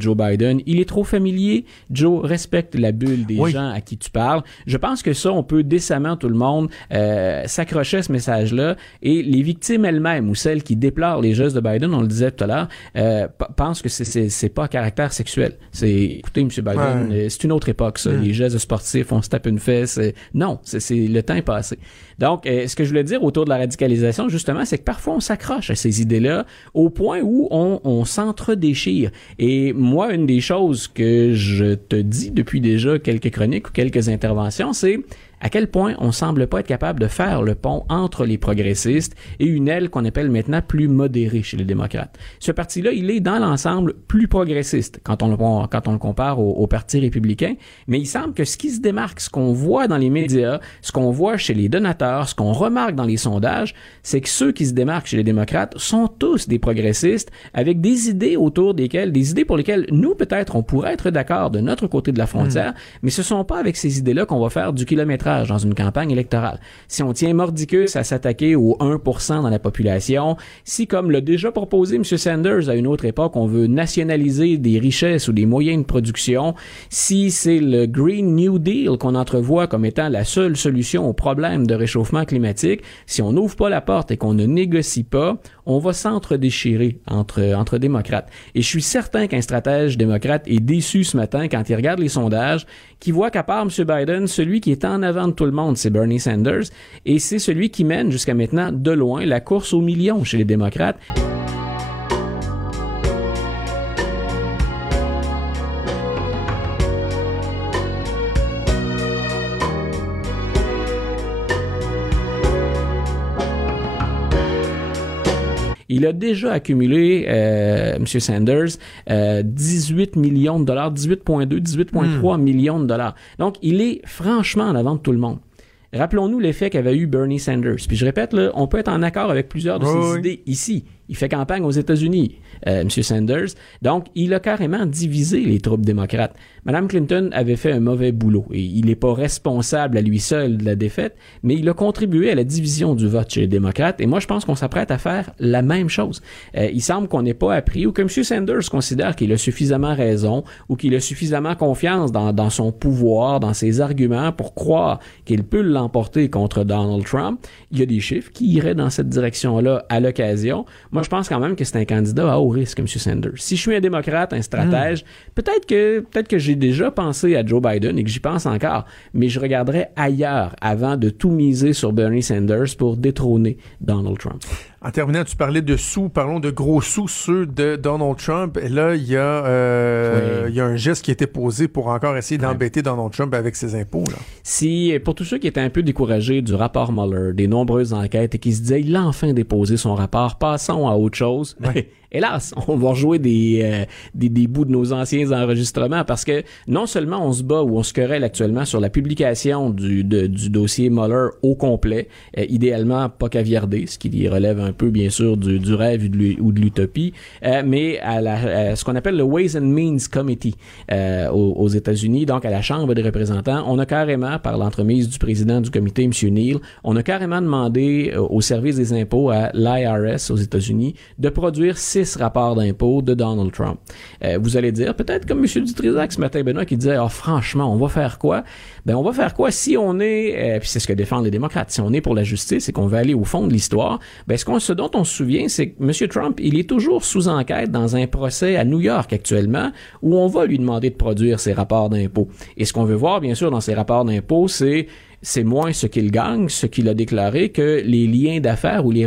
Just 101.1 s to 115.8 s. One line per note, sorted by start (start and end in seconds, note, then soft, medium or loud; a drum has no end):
101.15 102.07 B1 medium
101.15 102.06 B2 medium
101.15 102.10 F#3 medium
101.15 101.89 B3 medium
101.15 102.10 B3 soft
101.15 102.10 D4 soft
101.15 102.39 D4 medium
101.15 101.89 F#4 medium
101.15 102.42 F#4 medium
101.15 101.90 G#4 medium
101.15 102.10 G#4 medium
101.15 101.24 C#5 medium
101.15 kick medium
101.15 closed hi-hat medium
101.24 101.93 D5 medium
101.47 closed hi-hat soft
101.79 cross-stick soft
101.79 closed hi-hat soft
102.09 102.39 B1 medium
102.09 103.01 B2 soft
102.09 103.04 F#3 medium
102.09 102.83 B3 medium
102.09 103.05 B3 medium
102.09 103.05 D4 medium
102.09 102.83 F#4 medium
102.09 102.84 G#4 medium
102.09 102.84 D5 medium
102.09 cross-stick medium
102.09 closed hi-hat medium
102.41 102.70 F#1 medium
102.41 closed hi-hat soft
102.73 103.04 G#1 medium
102.73 103.02 G#4 medium
102.73 closed hi-hat soft
103.03 103.94 A#1 medium
103.03 103.94 A#2 medium
103.03 103.77 F#3 medium
103.03 104.89 F#3 medium
103.03 103.77 A#3 medium
103.03 104.89 C#4 soft
103.03 103.95 C#4 medium
103.03 103.77 F4 medium
103.03 104.88 F4 soft
103.03 103.95 F4 medium
103.03 103.11 G#4 soft
103.03 103.68 A#4 medium
103.03 103.78 C#5 medium
103.03 kick medium
103.03 closed hi-hat medium
103.12 104.92 A#4 medium
103.35 closed hi-hat soft
103.67 103.98 C#5 medium
103.67 closed hi-hat soft
103.97 104.27 G#1 medium
103.97 104.71 F#3 soft
103.97 104.70 A#3 soft
103.97 104.88 C#4 medium
103.97 104.71 F4 soft
103.97 104.60 F4 soft
103.97 104.61 A#4 medium
103.97 104.72 C#5 medium
103.97 cross-stick medium
103.97 closed hi-hat medium
104.28 104.58 A#1 medium
104.28 closed hi-hat soft
104.59 104.91 B1 medium
104.59 105.51 B3 medium
104.59 105.51 F4 medium
104.59 105.23 G#4 medium
104.59 kick medium
104.59 closed hi-hat soft
104.90 105.82 C#2 medium
104.90 105.81 C#3 medium
104.90 106.76 F3 medium
104.90 105.64 B3 medium
104.90 106.77 B3 soft
104.90 106.76 C#4 soft
104.90 105.64 F4 medium
104.90 105.65 G#4 medium
104.90 106.76 G#4 medium
104.90 105.65 C#5 medium
104.90 kick medium
104.90 closed hi-hat medium
105.22 105.53 G#4 medium
105.22 closed hi-hat soft
105.54 105.87 A#4 medium
105.54 cross-stick soft
105.54 closed hi-hat soft
105.84 106.14 B1 medium
105.84 106.58 B3 soft
105.84 106.58 F4 soft
105.84 106.76 F4 medium
105.84 106.59 G#4 soft
105.84 106.76 G#4 medium
105.84 106.49 B4 medium
105.84 106.59 C#5 medium
105.84 snare soft
106.16 106.45 F#1 medium
106.16 high tom medium
106.33 mid tom medium
106.47 106.77 F1 medium
106.47 106.80 C#5 medium
106.47 mid tom medium
106.64 floor tom medium
106.78 107.70 F#1 medium
106.78 107.74 D#3 medium
106.78 107.52 A#3 medium
106.78 107.74 A#3 soft
106.78 107.74 C#4 soft
106.78 107.70 C#4 medium
106.78 107.52 D#4 medium
106.78 107.70 D#4 medium
106.78 107.74 F#4 medium
106.78 107.53 F#4 medium
106.78 107.39 A#4 medium
106.78 107.53 C#5 medium
106.78 kick medium
106.78 closed hi-hat medium
107.10 closed hi-hat soft
107.42 107.74 G#4 medium
107.42 closed hi-hat soft
107.72 108.02 F#1 medium
107.72 108.68 E3 medium
107.72 108.46 A#3 soft
107.72 108.64 A#3 soft
107.72 108.68 A#3 soft
107.72 108.64 C#4 medium
107.72 108.68 C#4 soft
107.72 108.46 E4 soft
107.72 108.47 F#4 soft
107.72 108.05 F#4 medium
107.72 108.68 F#4 medium
107.72 108.47 C#5 medium
107.72 cross-stick medium
107.72 closed hi-hat medium
108.05 108.34 G#1 medium
108.05 108.36 A#4 medium
108.05 closed hi-hat soft
108.35 108.65 A#1 medium
108.35 108.66 C#5 medium
108.35 kick medium
108.35 closed hi-hat soft
108.66 109.58 B1 medium
108.66 109.57 B2 medium
108.66 109.63 F#3 medium
108.66 109.40 B3 medium
108.66 109.62 B3 soft
108.66 109.60 D#4 soft
108.66 109.40 F#4 medium
108.66 109.89 F#4 medium
108.66 109.41 A#4 medium
108.66 109.89 A#4 medium
108.66 109.63 A#4 medium
108.66 109.41 D#5 medium
108.66 109.94 D#5 medium
108.66 kick medium
108.66 closed hi-hat medium
108.98 closed hi-hat soft
109.29 cross-stick soft
109.29 closed hi-hat soft
109.60 109.94 D#2 medium
109.60 110.51 D#3 medium
109.60 110.56 G3 medium
109.60 110.34 C#4 medium
109.60 110.55 C#4 medium
109.60 110.54 D#4 medium
109.60 109.68 F4 soft
109.60 110.34 A#4 medium
109.60 110.55 C#5 medium
109.60 110.35 D#5 medium
109.60 cross-stick medium
109.60 closed hi-hat medium
109.67 110.37 G3 medium
109.92 110.21 F1 medium
109.92 closed hi-hat soft
110.24 110.53 G1 medium
110.24 111.14 D#4 medium
110.24 111.14 F#4 medium
110.24 111.15 B4 medium
110.24 closed hi-hat soft
110.54 111.45 G#1 medium
110.54 111.45 G#2 medium
110.54 112.40 F#3 medium
110.54 110.62 A#3 soft
110.54 111.28 B3 medium
110.54 112.40 D#4 soft
110.54 111.28 F#4 medium
110.54 111.28 G#4 medium
110.54 112.40 G#4 medium
110.54 111.29 D#5 medium
110.54 kick medium
110.54 closed hi-hat medium
110.62 112.43 B3 soft
110.87 closed hi-hat soft
111.18 111.50 A#4 medium
111.18 closed hi-hat soft
111.48 111.78 F#1 medium
111.48 112.22 B3 medium
111.48 113.65 D#4 medium
111.48 112.22 F#4 soft
111.48 113.66 F#4 medium
111.48 112.22 G#4 soft
111.48 113.70 B4 medium
111.48 112.23 D#5 soft
111.48 cross-stick medium
111.48 closed hi-hat medium
111.80 112.09 A#1 medium
111.80 closed hi-hat soft
112.12 112.41 B1 medium
112.12 kick medium
112.12 closed hi-hat soft
112.42 113.34 C#2 medium
112.42 113.34 C#3 medium
112.42 113.39 F#3 medium
112.42 113.16 B3 medium
112.42 113.38 B3 medium
112.42 113.38 C#4 medium
112.42 113.16 F#4 medium
112.42 113.17 G#4 medium
112.42 113.38 G#4 medium
112.42 112.51 C5 medium
112.42 kick medium
112.42 closed hi-hat medium
112.51 113.20 C#5 medium
112.74 closed hi-hat soft
113.06 closed hi-hat soft
113.36 113.68 C#2 medium
113.36 114.28 C#3 medium
113.36 114.32 G#3 medium
113.36 114.10 B3 medium
113.36 114.28 B3 soft
113.36 114.32 B3 medium
113.36 114.31 C#4 medium
113.36 114.28 F4 soft
113.36 114.11 G#4 medium
113.36 114.32 G#4 medium
113.36 114.29 G#4 medium
113.36 114.11 C#5 medium
113.36 114.10 F5 medium
113.36 snare soft
113.68 113.98 B1 medium
113.68 high tom medium
113.84 mid tom soft
114.00 114.29 C#2 medium
114.00 mid tom medium
114.31 115.22 D#2 medium
114.31 115.22 D#3 medium
114.31 115.75 D#3 medium
114.31 115.04 A#3 medium
114.31 115.75 A#3 soft
114.31 115.75 C#4 medium
114.31 115.22 C#4 medium
114.31 115.05 D#4 medium
114.31 115.22 F#4 medium
114.31 115.05 F#4 medium
114.31 115.75 F#4 medium
114.31 114.64 A#4 medium
114.31 115.06 C#5 medium
114.31 kick medium
114.31 crash medium
114.63 114.95 C#5 medium
114.63 closed hi-hat soft
114.94 115.25 C#5 medium
114.94 closed hi-hat medium
115.25 115.54 C#2 medium
115.25 115.75 A#3 soft
115.25 115.75 C#4 medium
115.25 115.75 D#4 soft
115.25 115.75 F#4 soft
115.25 115.75 F#4 medium
115.25 115.75 A#4 medium
115.25 115.75 C#5 medium
115.25 snare medium
115.25 closed hi-hat medium
115.56 115.75 A#1 medium
115.56 closed hi-hat soft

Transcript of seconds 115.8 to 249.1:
Il a déjà accumulé, euh, M. Sanders, euh, 18 millions de dollars, 18,2, 18,3 millions de dollars. Donc, il est franchement en avant de tout le monde. Rappelons-nous l'effet qu'avait eu Bernie Sanders. Puis je répète, là, on peut être en accord avec plusieurs de Oui, ses oui. idées ici. Il fait campagne aux États-Unis, euh, M. Sanders. Donc, il a carrément divisé les troupes démocrates. Mme Clinton avait fait un mauvais boulot et il n'est pas responsable à lui seul de la défaite, mais il a contribué à la division du vote chez les démocrates. Et moi, je pense qu'on s'apprête à faire la même chose. Euh, il semble qu'on n'ait pas appris ou que M. Sanders considère qu'il a suffisamment raison ou qu'il a suffisamment confiance dans, dans son pouvoir, dans ses arguments pour croire qu'il peut l'emporter contre Donald Trump. Il y a des chiffres qui iraient dans cette direction-là à l'occasion. Je pense quand même que c'est un candidat à haut risque, M. Sanders. Si je suis un démocrate, un stratège, peut-être que peut-être que j'ai déjà pensé à Joe Biden et que j'y pense encore, mais je regarderais ailleurs avant de tout miser sur Bernie Sanders pour détrôner Donald Trump. En terminant, tu parlais de sous, parlons de gros sous, ceux de Donald Trump. Et là, il y, a, euh, Oui. il y a un geste qui a été posé pour encore essayer d'embêter Donald Trump avec ses impôts. Là. Si, pour tous ceux qui étaient un peu découragés du rapport Mueller, des nombreuses enquêtes et qui se disaient, il a enfin déposé son rapport, passons à autre chose. Hélas, on va rejouer des, euh, des, des bouts de nos anciens enregistrements parce que non seulement on se bat ou on se querelle actuellement sur la publication du, du dossier Mueller au complet, euh, idéalement pas caviardé, ce qui relève un peu bien sûr du, du rêve ou de l'utopie, euh, mais à, la, à ce qu'on appelle le Ways and Means Committee euh, aux, aux États-Unis, donc à la Chambre des représentants, on a carrément, par l'entremise du président du comité, M. Neal, on a carrément demandé euh, au service des impôts à l'IRS aux États-Unis de produire six rapports d'impôts de Donald Trump. Euh, vous allez dire, peut-être comme M. Dutrisac ce matin, Benoît, qui disait, oh, franchement, on va faire quoi? Ben, on va faire quoi si on est, euh, puis c'est ce que défendent les démocrates, si on est pour la justice et qu'on veut aller au fond de l'histoire, ben, ce, ce dont on se souvient, c'est que M. Trump, il est toujours sous enquête dans un procès à New York actuellement, où on va lui demander de produire ses rapports d'impôts. Et ce qu'on veut voir, bien sûr, dans ces rapports d'impôts, c'est c'est moins ce qu'il gagne, ce qu'il a déclaré, que les liens d'affaires ou les